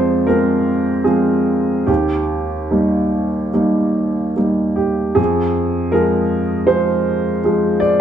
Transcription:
upright piano
Already playing: F2 F3 G#3 C4 C5 D5
0.27 F3 G#3 C4 A#4
1.04 F3 G#3 C4 G#4
1.86 D#2 G4
2.71 G3 A#3 D#4
3.54 G3 A#3 D#4
4.36 G3 A#3 D#4
4.76 G4
5.15 F2 G#4
5.92 F3 G#3 G#4 A#4
6.67 F3 G#3 G#4 C5
7.44 F3 G#3 G#4
7.80 D5

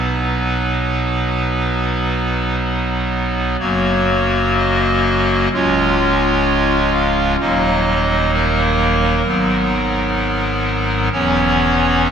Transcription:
pipe organ
Already playing: B1 B2 F#3 B3 D#4 B4
3.59 F#1 F#2 F#3 A#3 F#4 C#5
4.57 D#5
5.53 C#1 C#2 G#3 C#4 F4 C#5
6.93 F5
7.40 D#1 D#2 F#3 A#3 D#4 D#5
8.34 A#4
9.27 G#1 G#2 F#3 B3 D#4
11.12 E1 E2 E3 B3 C#4 C#5
12.05 E5

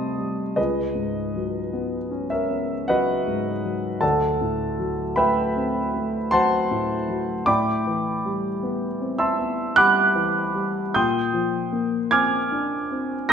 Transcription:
grand piano
Already playing: F2 C3 G3 A3 C4 D5 D#5 G5 A5 B5 C6 D6 D#6
0.18 G3
0.56 C#2 G#4 B4 D#5
0.95 G#2
1.35 F#3
1.73 B3
2.11 C#4
2.30 A#4 C#5 E5
2.50 B3
2.88 F#3 F#4 B4 D#5 F#5
3.27 G#2
3.64 F#3
4.01 D2 A4 D5 F#5 A5
4.41 A2
4.79 F#3
5.16 A3 B4 E5 G5 B5
5.56 C4
5.94 A3
6.31 F#3 C5 F#5 A5 C6
6.71 A2
7.09 F#3
7.46 A2 D5 G5 B5 D6
7.87 E3
8.25 G3
8.63 B3
9.01 C4
9.18 E5 A5 C6 E6
9.38 B3
9.76 G3 F#5 B5 D6 F#6
10.15 E3
10.55 G3
10.94 A#2 G5 C6 D#6 G6
11.33 F3
11.72 A#3
12.11 C4 G#5 D6 F6 G#6
12.52 D4
12.91 C4
13.29 A#6

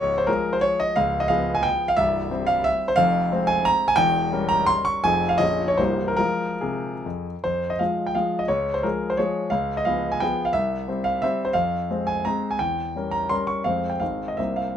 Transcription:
grand piano
Already playing: C#1 C#2 C#5
0.18 C5
0.27 F3 G#3 G#4 A#4
0.53 C5
0.61 C#5
0.80 D#5
0.96 C#1 C#2 F5
1.20 D#5
1.28 F3 B3 G#4 F5
1.55 G#5
1.63 G5
1.88 F5
1.97 C1 C2 E5
2.30 G3 C4 C5
2.47 F5
2.64 E5
2.88 C5
2.96 F1 F2 F5
3.32 G#3 C4 C5
3.47 G#5
3.65 A#5
3.88 G#5
3.96 E1 E2 G5
4.32 G3 C#4 A#4
4.49 A#5
4.66 C6
4.85 C#6
5.04 F1 F2 F3 C4 G#4 G#5
5.29 F5
5.38 A#0 A#1 F3 C#4 G#4 D#5
5.68 C#5
5.77 C1 C2 E3 A#3 G4 C5
6.08 A#4
6.17 F3 G#3 F4 A#4
6.61 C3 G#4
7.06 F2
7.44 F2 C5
7.70 D#5
7.79 F3 G#3 F4 F5
8.07 G5
8.15 F3 G#3 F4 F5
8.39 D#5
8.48 C#2 C#5
8.74 C5
8.83 F3 G#3 G#4 A#4
9.10 C5
9.17 F3 G#3 G#4 C#5
9.50 C#2 F5
9.77 D#5
9.85 F3 B3 G#4 F5
10.12 G#5
10.20 F3 B3 G#4 G5
10.45 F5
10.53 C2 E5
10.88 G3 C4 C5
11.04 F5
11.22 G3 C4 C5 E5
11.45 C5
11.53 F2 F5
11.90 G#3 C4 C5
12.07 G#5
12.25 G#3 C4 C5 A#5
12.51 G#5
12.59 E2 G5
12.96 G3 C#4 A#4
13.11 A#5
13.29 G3 C#4 A#4 C6
13.47 C#6
13.64 F2 G#3 C4 C5 F5
13.90 G5
13.99 G#1 G#3 C4 C5 F5
14.28 D#5
14.37 C2 A#3 C4 C5 E5
14.56 F5

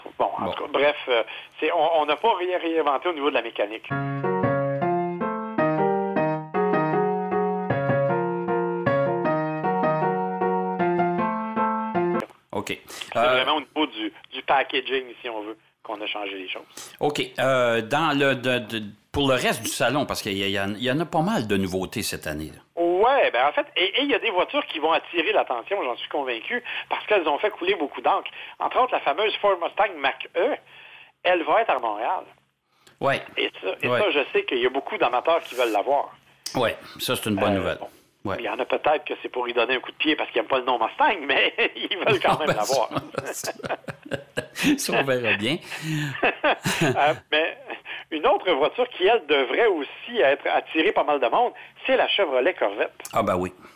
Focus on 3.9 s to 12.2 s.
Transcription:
grand piano
Already playing: C#3 C#4 C#5
4.23 F#3 F#4 A#4
4.43 C#3 C#4 C#5
4.81 F3 F4 F5
5.21 A3 A4 C5
5.58 D#3 D#4 D#5
5.78 G3 G4 A#4
6.16 D#3 D#4 D#5
6.54 F#3 F#4 G#4
6.73 D#3 D#4 D#5
6.93 F#3 F#4 G#4
7.31 F#3 F#4 G#4
7.70 C#3 C#4 C#5
7.89 C#3 C#4 C#5
8.09 F3 F4 A#4
8.48 F3 F4 A#4
8.86 C#3 C#4 C#5
9.06 F3 F4 A#4
9.25 D#3 D#4 D#5
9.63 F#3 F#4 A#4
9.83 D#3 D#4 D#5
10.01 F#3 F#4 A#4
10.41 F#3 F#4 A#4
10.79 F3 F4 F5
10.98 F3 F4 F5
11.18 A3 A4 C5
11.56 A3 A4 C5
11.94 F3 F4 F5
12.14 A3 A4 C5

